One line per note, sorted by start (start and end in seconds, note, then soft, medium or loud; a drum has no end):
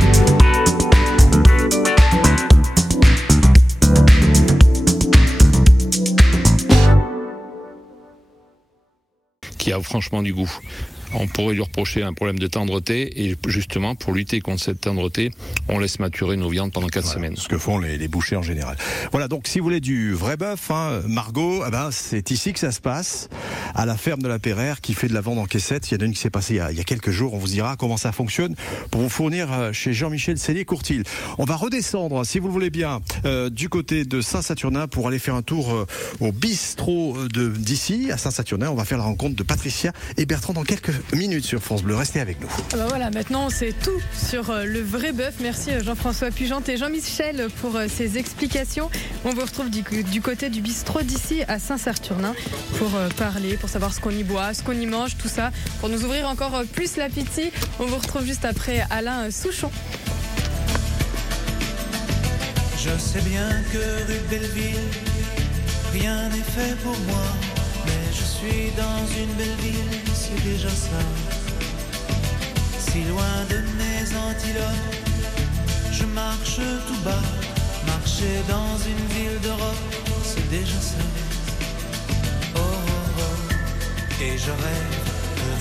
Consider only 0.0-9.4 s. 0.00 0.19 G1 medium
0.00 0.76 G3 medium
0.00 0.76 B3 medium
0.00 0.76 D4 medium
0.00 0.77 F#4 medium
0.00 0.77 A4 medium
0.00 closed hi-hat soft
0.00 high conga medium
0.00 cabasa soft
0.13 muted clean electric guitar stroke soft
0.13 open hi-hat loud
0.13 cabasa medium
0.13 cabasa loud
0.27 closed hi-hat medium
0.27 low conga medium
0.27 cabasa soft
0.39 0.66 F#4 loud
0.39 0.66 A4 loud
0.39 0.66 B4 loud
0.39 kick loud
0.39 closed hi-hat medium
0.39 cabasa soft
0.54 closed hi-hat soft
0.54 cabasa soft
0.66 open hi-hat loud
0.66 high conga medium
0.66 cabasa medium
0.78 1.68 G3 medium
0.78 1.68 B3 medium
0.78 1.68 D4 medium
0.78 1.68 F#4 medium
0.78 1.69 A4 loud
0.78 muted picked electric bass stroke soft
0.78 closed hi-hat medium
0.78 cabasa soft
0.92 1.01 G2 loud
0.92 1.19 F#4 medium
0.92 1.19 A4 medium
0.92 1.19 B4 medium
0.92 kick loud
0.92 clap loud
0.92 closed hi-hat medium
0.92 cabasa soft
0.92 cabasa medium
1.06 closed hi-hat soft
1.06 cabasa soft
1.18 1.27 G1 medium
1.18 kick medium
1.18 open hi-hat loud
1.18 low conga medium
1.18 cabasa medium
1.32 1.40 D2 medium
1.32 closed hi-hat soft
1.32 high conga medium
1.32 cabasa soft
1.45 1.65 F#4 medium
1.45 1.65 A4 medium
1.45 1.65 B4 loud
1.45 kick loud
1.45 closed hi-hat medium
1.45 cabasa soft
1.45 cabasa medium
1.59 closed hi-hat soft
1.59 cabasa soft
1.71 1.85 G3 medium
1.71 1.85 B3 medium
1.71 1.85 D4 medium
1.71 1.85 F#4 medium
1.71 1.85 A4 medium
1.71 1.84 D5 medium
1.71 open hi-hat loud
1.71 cabasa medium
1.85 2.04 F#4 medium
1.85 2.05 A4 medium
1.85 2.05 D5 loud
1.85 1.97 F#5 medium
1.85 closed hi-hat medium
1.85 cabasa soft
1.98 2.47 A5 medium
1.98 kick loud
1.98 clap loud
1.98 closed hi-hat medium
1.98 cabasa soft
1.98 cabasa medium
2.11 2.32 F#3 medium
2.11 2.32 C4 medium
2.11 2.33 D4 medium
2.11 2.33 E4 medium
2.11 2.33 B4 loud
2.11 closed hi-hat soft
2.11 high conga medium
2.11 cabasa soft
2.24 2.33 D2 medium
2.24 2.45 C4 loud
2.24 2.45 E4 medium
2.24 2.45 F#4 medium
2.24 2.45 B4 medium
2.24 open hi-hat loud
2.24 cabasa medium
2.38 closed hi-hat soft
2.38 cabasa soft
2.50 2.59 D2 loud
2.50 kick loud
2.50 closed hi-hat medium
2.50 cabasa soft
2.64 closed hi-hat soft
2.64 cabasa soft
2.77 open hi-hat loud
2.77 high conga loud
2.77 cabasa medium
2.90 3.11 F#3 medium
2.90 3.11 C4 medium
2.90 3.12 D4 medium
2.90 3.12 E4 medium
2.90 3.12 B4 medium
2.90 muted picked electric bass stroke soft
2.90 closed hi-hat soft
2.90 cabasa soft
3.02 3.11 A1 loud
3.02 kick loud
3.02 clap loud
3.02 closed hi-hat soft
3.02 cabasa soft
3.17 closed hi-hat soft
3.17 cabasa soft
3.29 3.38 D2 medium
3.29 open hi-hat loud
3.29 low conga medium
3.29 cabasa medium
3.43 3.51 C2 medium
3.43 closed hi-hat soft
3.43 high conga medium
3.43 cabasa soft
3.55 kick loud
3.55 closed hi-hat medium
3.55 cabasa soft
3.69 closed hi-hat soft
3.69 cabasa soft
3.81 4.40 D2 medium
3.81 4.18 F#3 loud
3.81 4.18 C4 medium
3.81 4.18 D4 medium
3.81 4.19 E4 medium
3.81 4.19 B4 loud
3.81 open hi-hat loud
3.81 cabasa medium
3.96 closed hi-hat medium
3.96 low conga medium
3.96 cabasa soft
4.08 kick loud
4.08 clap loud
4.08 closed hi-hat soft
4.08 cabasa medium
4.08 cabasa soft
4.21 4.97 F#3 medium
4.21 4.97 C4 medium
4.21 4.98 D4 medium
4.21 4.98 E4 medium
4.21 4.98 A4 medium
4.21 closed hi-hat soft
4.21 high conga medium
4.21 cabasa soft
4.35 open hi-hat loud
4.35 cabasa medium
4.48 closed hi-hat soft
4.48 low conga loud
4.48 cabasa soft
4.61 kick loud
4.61 closed hi-hat soft
4.61 cabasa soft
4.74 closed hi-hat soft
4.74 cabasa soft
4.87 open hi-hat loud
4.87 high conga loud
4.87 cabasa medium
5.00 5.89 F#3 medium
5.00 5.89 C4 medium
5.00 5.89 D4 medium
5.00 5.90 E4 medium
5.00 5.90 A4 loud
5.00 muted picked electric bass stroke soft
5.00 closed hi-hat soft
5.00 cabasa soft
5.14 5.23 A1 loud
5.14 kick loud
5.14 clap loud
5.14 closed hi-hat soft
5.14 cabasa soft
5.27 closed hi-hat soft
5.27 cabasa soft
5.40 5.49 D2 medium
5.40 kick medium
5.40 open hi-hat loud
5.40 low conga medium
5.40 cabasa medium
5.53 5.62 C2 medium
5.53 closed hi-hat soft
5.53 high conga medium
5.53 cabasa soft
5.66 kick loud
5.66 closed hi-hat soft
5.66 cabasa soft
5.80 closed hi-hat soft
5.80 cabasa soft
5.92 6.04 F#3 medium
5.92 6.04 C4 medium
5.92 6.04 D4 medium
5.92 6.04 E4 medium
5.92 6.04 B4 medium
5.92 open hi-hat loud
5.92 cabasa medium
6.05 6.69 F#3 medium
6.05 6.70 C4 medium
6.05 6.70 D4 medium
6.05 6.70 E4 medium
6.05 6.71 C5 medium
6.05 closed hi-hat soft
6.05 cabasa soft
6.19 kick loud
6.19 clap loud
6.19 closed hi-hat soft
6.19 cabasa soft
6.19 cabasa medium
6.33 closed hi-hat soft
6.33 high conga medium
6.33 cabasa soft
6.45 6.54 A1 medium
6.45 open hi-hat loud
6.45 cabasa medium
6.59 closed hi-hat soft
6.59 cabasa soft
6.70 6.96 G1 medium
6.70 6.90 G3 medium
6.70 6.91 B3 medium
6.70 6.91 D4 medium
6.70 6.92 F#4 medium
6.70 6.92 A4 medium
6.70 snare loud
6.70 china medium